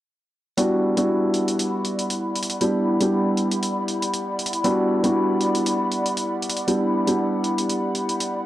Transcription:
0.57 0.94 G3 medium
0.57 0.94 B3 medium
0.57 0.94 D4 medium
0.57 8.42 E4 medium
0.57 0.94 E4 medium
0.57 0.94 F#4 loud
0.57 8.42 D5 medium
0.57 8.46 F#5 medium
0.57 8.42 B5 medium
0.57 closed hi-hat medium
0.97 2.58 G3 medium
0.97 2.58 B3 medium
0.97 2.58 D4 medium
0.97 2.58 E4 medium
0.97 2.59 F#4 medium
0.97 closed hi-hat medium
1.34 closed hi-hat soft
1.48 closed hi-hat medium
1.59 closed hi-hat medium
1.85 closed hi-hat soft
1.99 closed hi-hat medium
2.10 closed hi-hat medium
2.35 closed hi-hat soft
2.43 closed hi-hat medium
2.50 closed hi-hat medium
2.61 2.97 G3 medium
2.61 2.97 B3 medium
2.61 2.97 D4 medium
2.61 2.97 E4 medium
2.61 2.97 G4 medium
2.61 closed hi-hat medium
3.00 4.61 G3 medium
3.00 4.62 B3 medium
3.00 4.62 D4 medium
3.00 4.62 E4 medium
3.00 4.62 G4 medium
3.00 closed hi-hat medium
3.37 closed hi-hat soft
3.51 closed hi-hat soft
3.63 closed hi-hat medium
3.88 closed hi-hat soft
4.02 closed hi-hat soft
4.13 closed hi-hat medium
4.39 closed hi-hat soft
4.46 closed hi-hat medium
4.53 closed hi-hat medium
4.64 5.00 G3 medium
4.64 5.01 B3 medium
4.64 5.01 D4 medium
4.64 5.01 E4 medium
4.64 5.01 F#4 loud
4.64 closed hi-hat medium
5.03 6.65 G3 medium
5.03 6.65 B3 medium
5.03 6.65 D4 medium
5.03 6.65 E4 medium
5.03 6.65 F#4 medium
5.03 closed hi-hat soft
5.41 closed hi-hat soft
5.55 closed hi-hat soft
5.66 closed hi-hat medium
5.92 closed hi-hat soft
6.06 closed hi-hat soft
6.17 closed hi-hat medium
6.42 closed hi-hat soft
6.49 closed hi-hat medium
6.57 closed hi-hat soft
6.67 7.04 G3 medium
6.67 7.04 B3 medium
6.67 7.04 D4 medium
6.67 7.04 E4 medium
6.67 7.04 G4 medium
6.67 closed hi-hat medium
7.07 8.44 G3 medium
7.07 8.44 B3 medium
7.07 8.44 D4 medium
7.07 8.45 E4 medium
7.07 8.45 G4 medium
7.07 closed hi-hat soft
7.44 closed hi-hat soft
7.58 closed hi-hat soft
7.70 closed hi-hat medium
7.95 closed hi-hat soft
8.09 closed hi-hat soft
8.20 closed hi-hat medium

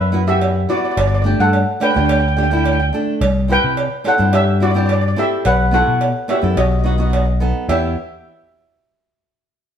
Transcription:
0.00 0.66 F#2 medium
0.00 0.25 B4 medium
0.00 0.27 E5 medium
0.12 0.21 B3 medium
0.12 0.21 E4 medium
0.12 0.22 F#4 medium
0.27 0.52 B3 medium
0.27 0.53 E4 medium
0.27 0.53 F#4 medium
0.27 0.67 G4 medium
0.27 0.71 E5 medium
0.41 cowbell medium
0.69 0.97 B3 medium
0.69 0.97 E4 medium
0.69 0.76 F#4 medium
0.69 0.98 F#4 medium
0.69 0.76 D5 medium
0.77 0.83 D5 medium
0.85 0.90 D5 medium
0.91 0.98 D5 medium
0.97 1.33 G1 loud
0.97 1.06 D5 medium
0.97 cowbell loud
1.07 1.13 D5 medium
1.15 1.21 D5 medium
1.22 1.58 A3 medium
1.22 1.59 D4 medium
1.22 1.29 D5 medium
1.26 1.59 G4 medium
1.40 1.63 G2 medium
1.40 1.79 A4 medium
1.40 1.83 F#5 loud
1.53 cowbell medium
1.80 1.89 A3 medium
1.80 1.89 D4 medium
1.80 1.90 A4 medium
1.80 1.89 B4 medium
1.80 1.89 G5 loud
1.80 cowbell medium
1.91 2.20 A3 medium
1.91 1.96 G5 medium
1.95 2.90 D2 medium
1.95 2.20 D4 medium
1.95 2.21 G4 medium
1.95 2.04 G5 medium
2.05 2.11 G5 medium
2.09 2.19 G5 medium
2.09 cowbell medium
2.20 2.26 G5 medium
2.28 2.34 G5 medium
2.37 2.45 A3 medium
2.37 2.46 D4 medium
2.37 2.46 G4 medium
2.37 2.42 G5 medium
2.43 2.49 G5 medium
2.50 2.76 A3 medium
2.50 2.77 D4 medium
2.50 2.77 E4 medium
2.50 2.56 G5 medium
2.57 2.63 G5 medium
2.64 2.71 G5 medium
2.64 cowbell medium
2.72 2.78 G5 medium
2.80 2.86 G5 medium
2.93 3.21 A3 medium
2.93 3.21 D4 medium
2.93 3.22 A4 medium
3.21 3.57 C2 loud
3.21 cowbell medium
3.48 3.82 C4 medium
3.48 3.83 E4 medium
3.48 3.83 G4 medium
3.48 4.02 B4 medium
3.53 4.08 G5 loud
3.64 3.87 C3 medium
3.77 cowbell medium
4.04 4.13 C4 medium
4.04 4.14 E4 medium
4.04 4.14 G4 medium
4.04 4.32 A4 medium
4.04 4.35 F#5 loud
4.04 cowbell medium
4.18 5.14 G2 medium
4.18 4.44 C4 medium
4.18 4.44 E4 medium
4.18 4.45 G4 medium
4.33 4.59 G4 medium
4.33 4.63 E5 loud
4.33 cowbell medium
4.60 4.69 C4 medium
4.60 4.70 E4 medium
4.60 4.70 F#4 medium
4.60 4.69 F#4 medium
4.60 4.69 D5 medium
4.71 5.00 C4 medium
4.71 4.77 D5 medium
4.75 5.00 E4 medium
4.75 5.01 G4 medium
4.75 4.84 D5 medium
4.86 4.92 D5 medium
4.86 cowbell medium
4.93 4.99 D5 medium
5.01 5.07 D5 medium
5.08 5.14 D5 medium
5.16 5.45 C4 medium
5.16 5.45 E4 medium
5.16 5.44 G4 medium
5.16 5.45 A4 medium
5.16 5.47 E5 medium
5.45 5.81 B1 loud
5.45 5.72 B4 medium
5.45 5.73 F#5 loud
5.45 cowbell medium
5.71 6.06 B3 medium
5.71 6.06 E4 medium
5.71 6.07 F#4 medium
5.71 6.26 A4 medium
5.71 6.31 F#5 medium
5.88 6.11 B2 medium
6.01 cowbell medium
6.28 6.37 B3 medium
6.28 6.37 E4 medium
6.28 6.38 F#4 medium
6.28 6.56 G4 medium
6.28 6.58 E5 medium
6.28 cowbell medium
6.42 6.55 F#2 medium
6.42 6.56 B3 medium
6.42 6.57 E4 medium
6.42 6.57 A4 medium
6.57 7.51 B1 loud
6.57 6.64 F#4 medium
6.57 6.63 D#5 medium
6.57 cowbell loud
6.64 6.70 D#5 medium
6.71 6.78 D#5 medium
6.79 6.86 D#5 soft
6.84 6.93 B3 medium
6.84 6.93 D#4 medium
6.84 6.94 F#4 medium
6.84 6.94 D#5 medium
6.95 7.24 B3 medium
6.95 7.24 D#4 medium
6.95 7.00 D#5 soft
7.00 7.24 F#4 medium
7.00 7.08 D#5 medium
7.10 7.16 D#5 soft
7.10 cowbell medium
7.17 7.24 D#5 medium
7.25 7.32 D#5 medium
7.40 7.68 B3 medium
7.40 7.69 D#4 medium
7.40 7.69 A4 medium
7.69 7.95 E2 medium
7.69 7.95 B3 medium
7.69 7.95 E4 medium
7.69 7.95 G4 medium
7.69 7.95 E5 medium
7.69 cowbell medium

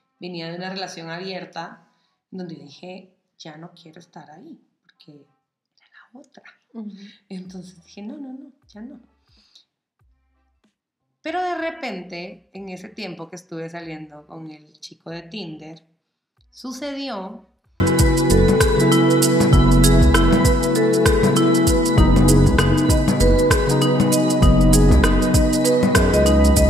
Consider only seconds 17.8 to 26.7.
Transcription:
17.80 17.96 C#3 medium
17.80 17.96 F#3 medium
17.80 21.96 F#3 medium
17.80 21.98 A3 medium
17.80 17.97 B3 medium
17.80 17.98 E4 loud
17.80 26.69 F#4 medium
17.80 26.69 B4 medium
17.80 26.69 G#5 medium
17.87 shaker soft
17.95 18.22 C#3 medium
17.95 21.99 E5 medium
17.95 shaker medium
18.00 18.22 F#3 medium
18.00 18.23 B3 medium
18.00 18.23 E4 medium
18.00 18.17 B4 medium
18.00 kick loud
18.17 shaker soft
18.30 18.44 F#1 medium
18.30 18.60 A4 medium
18.30 shaker soft
18.48 low conga medium
18.48 shaker soft
18.61 18.78 G#4 medium
18.61 kick medium
18.61 cross-stick medium
18.61 shaker medium
18.77 19.49 C#3 medium
18.77 19.49 F#3 medium
18.77 19.50 B3 medium
18.77 shaker soft
18.81 19.51 E4 medium
18.92 19.02 E4 medium
18.92 shaker soft
19.10 shaker soft
19.22 19.40 B4 medium
19.22 shaker medium
19.40 low conga medium
19.40 shaker soft
19.51 20.03 F#1 loud
19.51 20.41 C#3 loud
19.51 20.41 F#3 medium
19.51 20.42 B3 medium
19.51 19.82 E4 loud
19.51 kick loud
19.51 shaker soft
19.55 20.43 E4 loud
19.71 shaker soft
19.84 20.01 G#4 medium
19.84 shaker medium
20.01 20.11 C#2 loud
20.01 kick medium
20.01 shaker soft
20.14 20.28 F#1 loud
20.14 20.24 E4 medium
20.14 cross-stick medium
20.14 shaker soft
20.33 low conga medium
20.33 shaker soft
20.44 20.67 C#3 medium
20.44 20.67 F#3 medium
20.44 20.68 B3 medium
20.44 20.68 E4 medium
20.44 20.62 B4 medium
20.44 kick medium
20.44 shaker medium
20.63 shaker soft
20.75 21.05 A4 medium
20.75 shaker soft
20.93 shaker soft
21.06 21.23 G#4 medium
21.06 kick medium
21.06 cross-stick medium
21.06 shaker medium
21.22 21.94 C#3 medium
21.22 21.94 F#3 medium
21.22 21.95 B3 medium
21.22 low conga medium
21.22 shaker soft
21.26 21.96 E4 medium
21.36 21.47 E4 medium
21.36 shaker soft
21.55 shaker soft
21.67 21.84 B4 medium
21.67 kick medium
21.67 shaker medium
21.86 shaker soft
21.96 22.48 F#1 loud
21.96 22.86 C#3 medium
21.96 22.86 F#3 medium
21.96 26.69 F#3 medium
21.96 22.87 B3 medium
21.96 22.27 D#4 medium
21.96 kick loud
21.96 shaker soft
22.00 22.88 D#4 loud
22.16 low conga medium
22.16 shaker soft
22.28 22.46 G#4 loud
22.28 shaker medium
22.46 22.56 C#2 medium
22.46 kick medium
22.46 shaker soft
22.58 22.72 F#1 loud
22.58 22.70 D#4 loud
22.58 cross-stick medium
22.58 shaker soft
22.78 shaker soft
22.85 23.12 C#3 medium
22.85 23.12 F#3 medium
22.85 26.69 D#5 medium
22.89 23.12 B3 medium
22.89 23.12 D#4 medium
22.89 23.07 D#5 medium
22.89 kick medium
22.89 shaker medium
23.08 low conga medium
23.08 shaker soft
23.20 23.34 F#1 medium
23.20 23.50 B4 loud
23.20 shaker soft
23.39 shaker soft
23.51 23.68 G#4 loud
23.51 kick medium
23.51 cross-stick medium
23.51 shaker medium
23.67 24.39 C#3 medium
23.67 24.39 F#3 medium
23.67 24.40 B3 medium
23.67 24.41 D#4 loud
23.67 shaker soft
23.82 23.92 D#4 medium
23.82 shaker soft
24.00 low conga medium
24.00 shaker soft
24.12 24.29 D#5 medium
24.12 shaker medium
24.30 shaker soft
24.40 24.93 F#1 loud
24.40 25.30 C#3 loud
24.40 25.31 F#3 medium
24.40 25.31 B3 medium
24.40 24.72 D#4 loud
24.40 25.32 D#4 loud
24.40 kick loud
24.40 shaker soft
24.61 shaker soft
24.73 24.90 G#4 loud
24.73 shaker medium
24.91 25.00 C#2 medium
24.91 kick medium
24.91 low conga medium
24.91 shaker soft
25.04 25.17 F#1 loud
25.04 25.14 D#4 medium
25.04 cross-stick medium
25.04 shaker soft
25.22 shaker soft
25.33 25.56 C#3 medium
25.33 25.57 F#3 medium
25.33 25.57 B3 medium
25.33 25.57 D#4 medium
25.33 25.51 D#5 medium
25.33 kick loud
25.33 shaker medium
25.53 shaker soft
25.65 25.81 B4 loud
25.65 shaker soft
25.83 low conga medium
25.83 shaker soft
25.95 26.09 F#2 loud
25.95 26.13 G#4 medium
25.95 kick medium
25.95 cross-stick medium
25.95 shaker medium
26.13 26.51 C#2 medium
26.13 26.25 D#5 loud
26.13 shaker soft
26.26 26.42 D#4 medium
26.26 shaker soft
26.44 shaker soft
26.55 26.69 C#2 medium
26.55 26.69 C#3 medium
26.55 26.69 F#3 medium
26.55 26.69 B3 medium
26.55 26.69 D#4 medium
26.55 26.69 D#5 medium
26.55 kick medium
26.55 shaker medium

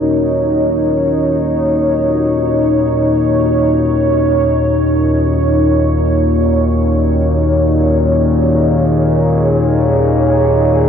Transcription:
0.00 10.88 D#2 medium
0.00 10.88 A#2 medium
0.00 10.88 D#4 medium
0.00 8.34 F#4 medium
0.00 10.88 A#4 medium
0.00 10.51 C#5 medium
7.37 10.88 G#4 medium

